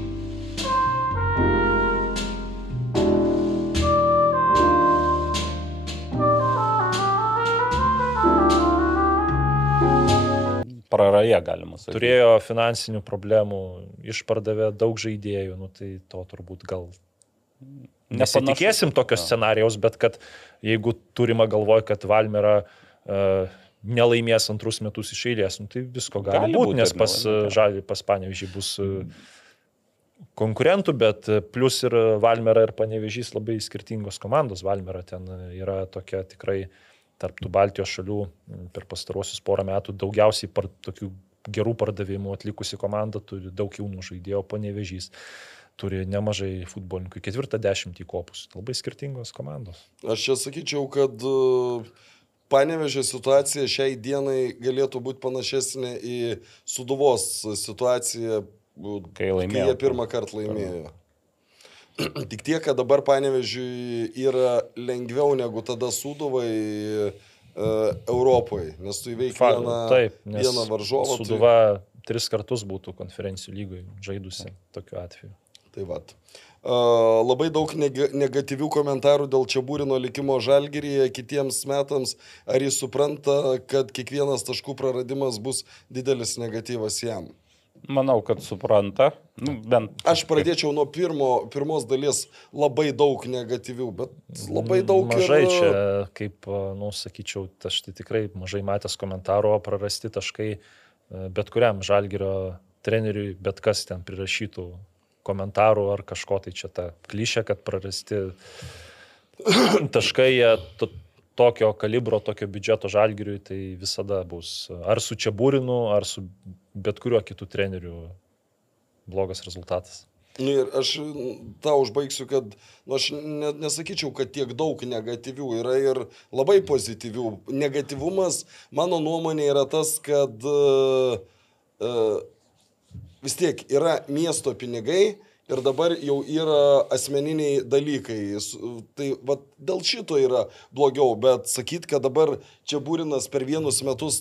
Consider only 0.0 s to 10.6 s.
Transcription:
0.00 0.79 G1 medium
0.00 1.36 G3 soft
0.00 1.35 C4 soft
0.00 1.36 D4 soft
0.00 1.36 E4 soft
0.00 1.37 G4 medium
0.57 snare soft
0.57 hi-hat pedal medium
0.64 1.11 C5 medium
0.84 1.08 B1 medium
1.11 1.35 F#1 medium
1.16 2.14 A#4 medium
1.36 2.66 F1 medium
1.36 2.93 G#3 soft
1.36 2.95 C4 soft
1.36 2.96 D#4 soft
1.36 2.97 F4 soft
1.36 brush sweep soft
1.41 2.98 G4 medium
2.16 snare soft
2.16 hi-hat pedal medium
2.70 2.93 B1 medium
2.94 3.71 E1 medium
2.94 4.54 B2 medium
2.94 4.54 G#3 medium
2.94 4.53 D4 medium
2.94 4.55 E4 medium
2.94 4.55 F#4 medium
2.94 brush sweep soft
2.94 snare soft
3.75 4.51 E2 medium
3.75 snare soft
3.75 hi-hat pedal soft
3.82 4.34 D5 medium
4.33 5.36 C5 medium
4.49 7.68 G3 medium
4.49 7.70 A#3 soft
4.55 6.09 D#2 medium
4.55 7.71 D4 medium
4.55 6.12 D#4 soft
4.55 brush sweep soft
4.55 snare soft
4.60 7.74 F4 medium
5.34 snare soft
5.34 hi-hat pedal medium
5.87 snare soft
6.11 7.67 A#1 medium
6.11 7.70 C4 soft
6.11 7.71 D#4 soft
6.11 7.72 G4 soft
6.11 brush sweep soft
6.19 6.41 D5 medium
6.40 6.58 C5 medium
6.56 6.81 A4 medium
6.80 7.00 F#4 medium
6.92 snare soft
6.92 hi-hat pedal medium
6.99 7.19 G4 medium
7.18 7.38 A4 medium
7.36 7.61 A#4 medium
7.45 snare soft
7.59 7.79 B4 medium
7.71 9.25 D2 medium
7.71 brush sweep soft
7.71 snare soft
7.78 8.01 C5 medium
7.99 8.17 B4 medium
8.16 8.40 A4 medium
8.23 9.28 F3 medium
8.23 9.28 A3 medium
8.23 9.28 C4 soft
8.23 9.29 D4 soft
8.23 9.29 E4 medium
8.38 8.60 G4 medium
8.50 snare soft
8.50 hi-hat pedal medium
8.59 8.80 F4 medium
8.78 8.97 F#4 medium
8.96 9.19 G4 medium
9.18 10.63 G#4 medium
9.28 10.03 C#2 medium
9.28 brush sweep soft
9.81 10.63 F3 medium
9.81 10.63 B3 soft
9.81 10.63 C#4 soft
9.81 10.63 G#4 soft
9.81 10.63 G5 medium
10.07 10.63 G2 medium
10.07 10.45 D#5 soft
10.07 snare medium
10.07 hi-hat pedal medium
10.27 10.61 C#5 soft
10.46 10.63 B4 medium

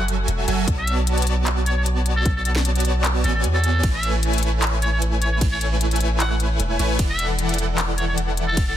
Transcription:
0.00 0.27 F#1 loud
0.00 0.46 F#3 medium
0.00 0.46 F#4 medium
0.00 0.46 A4 medium
0.00 0.46 E5 medium
0.00 0.46 G#5 medium
0.08 closed hi-hat medium
0.28 0.46 E1 loud
0.28 closed hi-hat medium
0.48 0.66 F#1 medium
0.48 0.65 F#3 loud
0.48 0.65 F#4 medium
0.48 0.65 A4 medium
0.48 0.65 E5 medium
0.48 0.65 G#5 loud
0.48 closed hi-hat medium
0.68 2.24 B1 loud
0.68 kick loud
0.68 closed hi-hat medium
0.78 0.94 E5 medium
0.87 closed hi-hat medium
1.07 closed hi-hat medium
1.18 closed hi-hat medium
1.22 closed hi-hat medium
1.27 2.23 B3 medium
1.27 2.23 F#4 medium
1.27 2.23 C#5 medium
1.27 2.23 D5 medium
1.27 2.23 A5 medium
1.27 closed hi-hat medium
1.47 clap loud
1.47 closed hi-hat medium
1.66 1.73 C#5 medium
1.66 closed hi-hat medium
1.77 1.83 C#5 medium
1.86 closed hi-hat medium
2.06 closed hi-hat medium
2.16 2.33 A4 loud
2.26 3.24 B1 loud
2.26 2.82 A5 loud
2.26 kick loud
2.26 closed hi-hat medium
2.36 2.42 A4 medium
2.45 2.52 A4 medium
2.45 closed hi-hat medium
2.56 snare medium
2.65 closed hi-hat medium
2.75 closed hi-hat soft
2.80 closed hi-hat medium
2.85 3.22 B3 medium
2.85 3.22 F#4 medium
2.85 3.22 C#5 medium
2.85 3.22 D5 medium
2.85 3.22 A5 medium
2.85 closed hi-hat medium
3.04 clap loud
3.04 closed hi-hat medium
3.24 3.46 A1 loud
3.24 3.81 B3 medium
3.24 3.81 F#4 medium
3.24 3.31 A4 medium
3.24 3.81 C#5 medium
3.24 3.81 D5 medium
3.24 3.81 G#5 loud
3.24 closed hi-hat medium
3.35 3.41 A4 medium
3.44 3.82 E2 medium
3.44 closed hi-hat medium
3.54 3.88 A4 medium
3.64 closed hi-hat medium
3.83 5.40 A1 loud
3.83 4.40 E4 medium
3.83 4.40 C#5 medium
3.83 4.40 G#5 loud
3.83 kick loud
3.83 closed hi-hat medium
3.83 ride medium
3.94 4.10 E5 medium
4.03 closed hi-hat medium
4.23 closed hi-hat medium
4.33 closed hi-hat soft
4.38 closed hi-hat medium
4.43 5.39 A3 medium
4.43 5.39 E4 medium
4.43 5.39 B4 medium
4.43 5.39 C#5 medium
4.43 5.39 G#5 medium
4.43 closed hi-hat medium
4.62 clap loud
4.62 closed hi-hat medium
4.62 ride soft
4.82 4.89 C#5 medium
4.82 closed hi-hat medium
4.93 4.98 C#5 medium
5.02 closed hi-hat medium
5.22 5.28 C#5 medium
5.22 closed hi-hat medium
5.32 5.38 C#5 medium
5.41 6.59 A1 loud
5.41 5.98 A3 medium
5.41 5.98 E4 medium
5.41 kick loud
5.41 closed hi-hat medium
5.41 ride soft
5.52 5.58 C#5 medium
5.61 5.68 C#5 medium
5.61 closed hi-hat medium
5.81 closed hi-hat medium
5.91 closed hi-hat soft
5.96 closed hi-hat medium
6.00 6.77 A3 medium
6.00 6.77 E4 medium
6.00 6.77 B4 medium
6.00 6.77 C#5 medium
6.00 6.77 G#5 medium
6.00 closed hi-hat medium
6.20 6.27 F#5 medium
6.20 clap loud
6.20 closed hi-hat medium
6.20 ride soft
6.31 6.37 F#5 medium
6.40 closed hi-hat medium
6.60 6.78 E1 loud
6.60 closed hi-hat medium
6.79 6.98 A1 medium
6.79 6.97 A3 loud
6.79 6.97 E4 medium
6.79 6.97 B4 medium
6.79 6.97 C#5 medium
6.79 6.97 G#5 loud
6.79 closed hi-hat medium
6.99 8.56 E1 loud
6.99 7.56 E3 medium
6.99 7.56 E4 medium
6.99 7.56 A4 medium
6.99 7.56 D5 medium
6.99 7.56 F#5 loud
6.99 kick loud
6.99 closed hi-hat medium
6.99 ride medium
7.10 7.26 E5 medium
7.19 closed hi-hat medium
7.39 closed hi-hat medium
7.49 closed hi-hat soft
7.54 closed hi-hat medium
7.58 8.55 E3 medium
7.58 8.55 E4 medium
7.58 8.55 A4 medium
7.58 8.55 D5 medium
7.58 8.55 F#5 medium
7.58 closed hi-hat medium
7.78 clap loud
7.78 closed hi-hat medium
7.78 ride soft
7.98 8.05 C#5 medium
7.98 closed hi-hat medium
8.08 8.14 C#5 medium
8.18 closed hi-hat medium
8.37 closed hi-hat medium
8.48 8.64 A4 medium
8.57 8.76 E1 loud
8.57 kick loud
8.57 closed hi-hat medium
8.57 ride medium
8.68 8.73 A4 medium

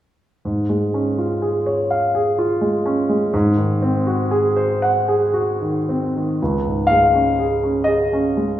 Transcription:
0.45 3.30 G#2 soft
0.69 1.08 G#3 soft
0.94 1.32 C#4 soft
1.18 1.57 F4 soft
1.42 1.81 G#4 soft
1.66 2.04 C#5 soft
1.91 2.28 F5 soft
2.15 2.52 G#4 soft
2.39 2.76 F4 soft
2.61 3.00 G#3 soft
2.86 3.24 C#4 soft
3.09 3.34 G#3 soft
3.34 6.36 G#2 medium
3.57 3.97 D#3 soft
3.82 4.22 C4 soft
4.07 4.46 F#4 soft
4.31 4.71 G#4 medium
4.57 4.97 C5 soft
4.82 5.23 F#5 medium
5.08 5.50 G#4 medium
5.34 5.76 F#4 soft
5.61 6.04 D#3 soft
5.89 6.30 C4 soft
6.16 6.41 D#3 soft
6.42 8.60 C#2 soft
6.66 7.05 G#2 soft
6.87 7.30 G#3 soft
6.87 7.87 F5 medium
7.14 7.54 C#4 soft
7.39 7.78 G#4 soft
7.63 8.03 C#4 soft
7.84 8.27 G#4 soft
7.84 8.60 D#5 medium
8.13 8.53 C#4 soft
8.37 8.60 G#3 soft

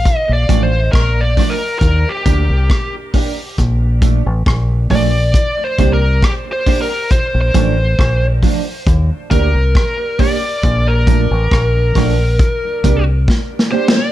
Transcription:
0.00 0.18 F5 loud
0.05 kick loud
0.05 hi-hat pedal medium
0.18 0.33 D#5 loud
0.29 0.49 A#1 medium
0.33 0.61 D5 loud
0.49 0.91 A1 medium
0.49 0.66 F3 medium
0.49 0.67 A3 medium
0.49 0.67 D4 loud
0.49 kick loud
0.49 closed hi-hat medium
0.63 0.92 C5 medium
0.92 1.35 A#1 medium
0.92 1.23 A#4 medium
0.92 kick loud
0.92 cross-stick loud
1.21 1.52 D5 medium
1.37 1.54 F3 medium
1.37 1.55 A3 medium
1.37 1.55 D4 medium
1.37 kick medium
1.37 cross-stick medium
1.37 open hi-hat medium
1.50 1.78 A#4 medium
1.79 2.04 D#2 loud
1.79 2.11 A#4 medium
1.79 kick loud
1.79 hi-hat pedal medium
2.09 2.95 G4 medium
2.26 2.48 D2 medium
2.26 2.43 A#3 medium
2.26 2.43 D4 medium
2.26 2.43 G4 medium
2.26 kick loud
2.26 closed hi-hat medium
2.50 2.69 C2 medium
2.70 kick loud
2.70 cross-stick loud
3.14 3.31 A#3 medium
3.14 3.31 D4 medium
3.14 3.32 G4 medium
3.14 kick medium
3.14 open hi-hat medium
3.37 muted clean electric guitar stroke soft
3.58 4.22 A#1 loud
3.58 kick loud
3.58 hi-hat pedal medium
4.02 4.19 F3 medium
4.02 4.19 A3 medium
4.02 4.20 D4 medium
4.02 kick loud
4.02 closed hi-hat medium
4.26 4.46 A1 medium
4.46 4.88 A#1 medium
4.46 kick loud
4.46 cross-stick loud
4.90 5.32 A#1 medium
4.90 5.07 F3 medium
4.90 5.08 A3 medium
4.90 5.08 D4 medium
4.90 5.66 D5 loud
4.90 kick medium
4.90 open hi-hat medium
5.34 kick loud
5.34 hi-hat pedal medium
5.64 5.93 C5 loud
5.79 6.21 C2 loud
5.79 5.95 A#3 medium
5.79 5.96 D4 medium
5.79 5.96 G4 loud
5.79 kick loud
5.79 closed hi-hat medium
5.93 6.24 A#4 medium
6.22 6.32 G4 medium
6.22 kick loud
6.22 cross-stick loud
6.53 6.81 C5 medium
6.66 6.83 A#3 medium
6.66 6.84 D4 loud
6.66 6.84 G4 loud
6.66 kick medium
6.66 open hi-hat medium
6.82 7.11 A#4 medium
6.90 muted clean electric guitar stroke medium
7.11 7.40 C5 loud
7.11 kick loud
7.11 hi-hat pedal medium
7.35 7.54 A#1 medium
7.41 8.25 C5 medium
7.54 7.97 A1 medium
7.54 7.71 F3 medium
7.54 7.72 A3 loud
7.54 7.72 D4 loud
7.54 kick loud
7.54 closed hi-hat medium
7.99 8.41 A#1 medium
7.99 kick loud
7.99 cross-stick loud
8.43 8.60 F3 medium
8.43 8.60 A3 medium
8.43 8.61 D4 loud
8.43 kick medium
8.43 open hi-hat medium
8.87 9.09 D#2 loud
8.87 kick loud
8.87 hi-hat pedal medium
9.31 9.53 D2 medium
9.31 9.48 A#3 medium
9.31 9.48 D4 medium
9.31 9.49 G4 medium
9.31 10.22 A#4 loud
9.31 kick loud
9.31 closed hi-hat medium
9.55 9.75 C2 medium
9.75 kick loud
9.75 cross-stick loud
10.19 10.36 A#3 loud
10.19 10.36 D4 medium
10.19 10.37 G4 loud
10.19 10.89 D5 loud
10.19 kick loud
10.19 open hi-hat medium
10.42 muted clean electric guitar stroke medium
10.63 11.27 A#1 loud
10.63 kick loud
10.63 hi-hat pedal medium
10.88 13.04 A#4 medium
11.07 11.24 F3 loud
11.07 11.25 A3 medium
11.07 11.25 D4 loud
11.07 kick loud
11.07 closed hi-hat medium
11.31 11.51 A1 medium
11.51 11.93 A#1 loud
11.51 kick loud
11.51 cross-stick loud
11.95 12.37 A#1 loud
11.95 12.13 F3 medium
11.95 12.13 A3 medium
11.95 12.13 D4 medium
11.95 kick loud
11.95 cross-stick medium
11.95 open hi-hat medium
12.39 kick loud
12.39 hi-hat pedal medium
12.84 13.26 C2 loud
12.84 13.01 A#3 medium
12.84 13.01 D4 medium
12.84 13.01 G4 medium
12.84 kick loud
12.84 closed hi-hat medium
13.28 kick loud
13.28 snare medium
13.59 snare medium
13.72 13.89 A#3 medium
13.72 13.89 D4 medium
13.72 13.90 G4 loud
13.72 13.94 C5 loud
13.88 snare loud
13.95 14.11 D5 loud
13.95 muted clean electric guitar stroke medium

